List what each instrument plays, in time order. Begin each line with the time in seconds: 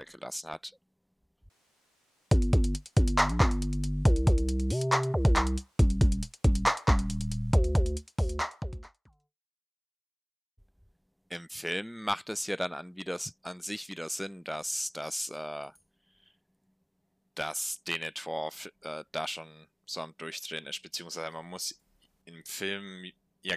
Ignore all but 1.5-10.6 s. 2.31 808-style bass G1, kick, closed hi-hat
2.42 closed hi-hat
2.53 808-style bass G1, kick, closed hi-hat
2.64 closed hi-hat
2.75 closed hi-hat
2.86 closed hi-hat
2.97 808-style bass G1, kick, closed hi-hat
3.08 closed hi-hat
3.18 clap, closed hi-hat
3.29 808-style bass A#1, closed hi-hat
3.40 808-style bass G1, kick, clap
3.51 closed hi-hat
3.62 closed hi-hat
3.73 closed hi-hat
3.84 closed hi-hat
4.05 808-style bass C2, kick, closed hi-hat
4.16 closed hi-hat
4.27 808-style bass C2, kick, closed hi-hat
4.38 closed hi-hat
4.49 closed hi-hat
4.60 closed hi-hat
4.70 808-style bass C3, open hi-hat
4.81 closed hi-hat
4.92 clap, closed hi-hat
5.03 closed hi-hat
5.14 808-style bass C2
5.25 808-style bass C2, kick, closed hi-hat
5.36 clap, closed hi-hat
5.47 closed hi-hat
5.58 closed hi-hat
5.79 808-style bass D#1, kick, closed hi-hat
5.90 closed hi-hat
6.01 808-style bass D#1, kick, closed hi-hat
6.12 closed hi-hat
6.23 closed hi-hat
6.34 closed hi-hat
6.44 808-style bass D#1, kick, closed hi-hat
6.55 closed hi-hat
6.66 clap, closed hi-hat
6.77 closed hi-hat
6.88 808-style bass D#1, kick, clap
6.99 closed hi-hat
7.10 closed hi-hat
7.21 closed hi-hat
7.31 closed hi-hat
7.53 808-style bass D2, kick, closed hi-hat
7.64 closed hi-hat
7.75 808-style bass D2, kick, closed hi-hat
7.86 closed hi-hat
7.97 closed hi-hat
8.08 closed hi-hat
8.18 808-style bass D2, kick, open hi-hat
8.29 closed hi-hat
8.40 clap, closed hi-hat
8.51 closed hi-hat
8.62 808-style bass D2, kick
8.73 kick, closed hi-hat
8.84 clap, closed hi-hat
8.95 closed hi-hat
9.05 808-style bass D3, kick, closed hi-hat
9.13 closed hi-hat
9.20 closed hi-hat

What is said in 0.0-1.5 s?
weggelassen hat.